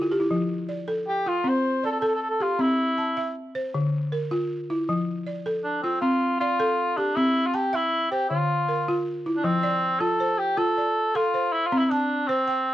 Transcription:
0.02 0.19 F4 medium
0.12 0.29 G4 medium
0.20 0.38 E4 medium
0.31 0.68 F3 medium
0.69 1.26 D5 medium
0.88 1.26 A4 medium
1.08 1.30 G4 medium
1.26 1.83 F4 medium
1.26 1.50 F4 medium
1.44 1.83 C4 medium
1.48 1.85 C5 medium
1.84 1.91 A4 medium
1.84 2.40 D5 medium
1.91 1.98 A4 medium
2.00 2.06 A4 medium
2.00 2.40 A4 medium
2.08 2.14 A4 medium
2.15 2.21 A4 medium
2.22 2.28 A4 medium
2.30 2.43 A4 medium
2.40 2.63 F4 medium
2.40 2.78 G4 medium
2.59 2.97 C4 medium
2.59 3.36 E4 medium
2.98 3.55 A5 medium
3.17 3.55 E5 medium
3.55 3.93 C5 medium
3.74 4.12 D3 medium
4.12 4.69 A#4 medium
4.31 4.69 F4 medium
4.70 5.08 E4 medium
4.89 5.27 F3 medium
5.27 5.84 D5 soft
5.46 5.84 A4 medium
5.64 5.82 D4 medium
5.82 6.00 C4 medium
5.82 6.41 F4 medium
6.01 6.40 C4 medium
6.01 6.37 F4 medium
6.40 6.99 F4 medium
6.40 6.98 D5 medium
6.60 6.98 A4 medium
6.97 7.17 D4 medium
6.97 7.36 G4 medium
7.16 7.55 C4 medium
7.16 7.48 E4 loud
7.46 7.56 F4 medium
7.54 7.77 G4 medium
7.54 8.11 A5 medium
7.73 8.11 E4 medium
7.73 8.11 E5 medium
8.11 8.29 G4 medium
8.11 8.50 C5 medium
8.30 8.69 D3 medium
8.30 9.02 F4 medium
8.68 9.26 A#4 medium
8.88 9.26 F4 medium
9.26 9.64 E4 medium
9.37 9.46 D4 medium
9.44 9.82 F3 medium
9.44 10.01 C4 medium
9.63 10.20 D5 medium
10.00 10.39 F4 medium
10.00 10.40 A4 medium
10.20 10.77 C5 medium
10.38 10.59 G4 medium
10.57 10.96 F4 medium
10.57 11.17 A4 medium
10.78 11.34 D5 medium
11.15 11.54 F4 medium
11.15 11.53 A4 medium
11.34 11.91 C5 medium
11.52 11.68 E4 medium
11.67 11.80 F4 medium
11.72 12.10 C4 medium
11.78 11.85 E4 medium
11.85 11.91 E4 medium
11.90 12.29 D4 medium
11.90 12.48 A5 medium
12.28 12.74 C4 medium
12.28 12.67 C5 medium
12.48 12.74 G5 medium

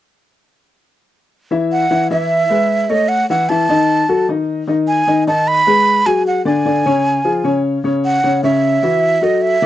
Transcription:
1.51 1.83 E3 medium
1.51 1.83 E4 medium
1.51 1.84 E5 medium
1.72 2.08 F#5 medium
1.91 2.07 E3 medium
1.91 2.07 E4 medium
1.91 2.07 E5 medium
2.10 2.43 E3 medium
2.10 2.43 E4 medium
2.10 2.91 E5 medium
2.10 2.43 E5 medium
2.50 2.82 G#3 medium
2.50 2.82 G#4 medium
2.50 2.83 B4 medium
2.89 3.22 A3 medium
2.89 3.22 A4 medium
2.89 3.22 C#5 medium
2.89 3.10 D#5 medium
3.08 3.28 F#5 medium
3.30 3.45 E3 medium
3.30 3.46 E4 medium
3.30 3.46 E5 medium
3.30 3.51 F#5 medium
3.49 3.65 E3 medium
3.49 3.65 E4 medium
3.49 3.66 E5 medium
3.49 4.28 A5 medium
3.69 4.01 D#3 medium
3.69 4.02 D#4 medium
3.69 4.02 D#5 medium
4.09 4.25 F#3 medium
4.09 4.25 F#4 medium
4.09 4.25 A4 medium
4.29 4.61 D#3 medium
4.29 4.61 D#4 medium
4.29 4.61 D#5 medium
4.67 5.00 D#3 medium
4.67 5.00 D#4 medium
4.67 5.00 D#5 medium
4.88 5.24 G#5 loud
5.07 5.23 D#3 medium
5.07 5.23 D#4 medium
5.07 5.24 D#5 medium
5.27 5.59 D#3 medium
5.27 5.59 D#4 medium
5.27 5.60 D#5 medium
5.27 5.49 A5 loud
5.48 6.08 B5 loud
5.67 5.99 G#3 medium
5.67 5.99 G#4 medium
5.67 5.99 B4 medium
6.06 6.38 F#3 medium
6.06 6.38 F#4 medium
6.06 6.38 G#4 medium
6.06 6.26 G#5 medium
6.27 6.44 F#5 medium
6.45 6.61 D3 medium
6.45 6.61 D4 medium
6.45 6.62 D5 medium
6.45 7.60 G#5 medium
6.65 6.81 D3 medium
6.65 6.81 D4 medium
6.65 6.81 D5 medium
6.86 7.18 C#3 medium
6.86 7.18 C#4 medium
6.86 7.18 C#5 medium
7.25 7.41 F3 medium
7.25 7.41 F4 medium
7.25 7.41 G#4 medium
7.44 7.76 C#3 medium
7.44 7.77 C#4 medium
7.44 7.77 C#5 medium
7.84 8.16 C#3 medium
7.84 8.16 C#4 medium
7.84 8.17 C#5 medium
8.05 8.41 F#5 medium
8.24 8.40 C#3 medium
8.24 8.40 C#4 medium
8.24 8.40 C#5 medium
8.43 8.76 C#3 medium
8.43 8.76 C#4 medium
8.43 8.76 C#5 medium
8.43 9.25 E5 medium
8.83 9.15 E3 medium
8.83 9.15 E4 medium
8.83 9.15 F#4 medium
9.21 9.54 F#3 medium
9.21 9.55 F#4 medium
9.21 9.55 A4 medium
9.21 9.43 D#5 medium
9.42 9.65 E5 medium
9.62 9.65 D3 medium

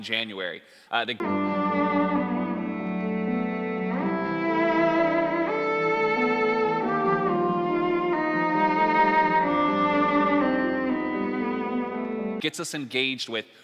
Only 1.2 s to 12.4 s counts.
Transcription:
1.24 3.97 G2 soft
1.24 2.17 D4 soft
1.46 1.83 F#3 soft
1.69 2.05 A3 soft
1.91 2.27 F#3 soft
2.13 2.59 B3 soft
2.13 2.49 D4 soft
2.36 2.58 E4 soft
2.57 4.03 A3 soft
2.57 2.94 D4 soft
2.80 3.18 F#3 soft
3.02 3.42 A3 soft
3.27 3.52 B3 soft
3.52 3.91 A3 soft
3.76 4.00 F#3 soft
4.00 6.79 C2 soft
4.00 5.50 E4 medium
4.23 4.62 E3 soft
4.48 4.88 A3 soft
4.72 5.13 E3 soft
4.98 5.38 D4 soft
5.24 5.48 E4 soft
5.48 5.86 D4 soft
5.48 6.83 A4 medium
5.72 6.08 E3 soft
5.95 6.31 A3 soft
6.17 6.39 B3 soft
6.39 6.74 A3 soft
6.61 6.83 E3 soft
6.83 9.41 D#2 soft
6.83 7.29 G4 medium
7.04 7.39 F3 soft
7.25 7.60 G3 soft
7.25 8.14 F4 soft
7.47 7.81 F3 soft
7.69 8.03 D#4 soft
7.90 8.11 F4 soft
8.12 8.46 D#4 soft
8.12 9.44 D#4 medium
8.33 8.68 F3 soft
8.54 8.90 G3 soft
8.76 8.99 A3 soft
8.99 9.36 G3 soft
9.22 9.45 F3 soft
9.45 12.40 F2 soft
9.45 10.42 D4 medium
9.68 10.06 G3 soft
9.91 10.30 A3 soft
10.15 10.54 G3 soft
10.39 10.91 C4 soft
10.39 10.79 D#4 soft
10.64 10.89 F4 soft
10.89 11.96 B3 soft
10.89 11.30 D#4 soft
11.14 11.56 G3 soft
11.40 11.82 A3 soft
11.66 11.93 B3 soft
11.92 12.35 A3 soft
11.92 12.40 A3 soft
12.19 12.40 G3 soft

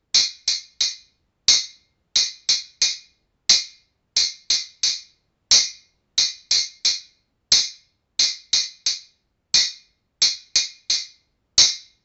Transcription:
0.14 tambourine medium
0.48 tambourine medium
0.81 tambourine soft
1.48 tambourine medium
2.16 tambourine medium
2.49 tambourine medium
2.82 tambourine soft
3.49 tambourine medium
4.16 tambourine medium
4.50 tambourine medium
4.83 tambourine soft
5.51 tambourine medium
6.18 tambourine medium
6.51 tambourine medium
6.85 tambourine soft
7.52 tambourine medium
8.19 tambourine medium
8.53 tambourine medium
8.86 tambourine soft
9.54 tambourine medium
10.22 tambourine medium
10.56 tambourine medium
10.90 tambourine soft
11.58 tambourine medium

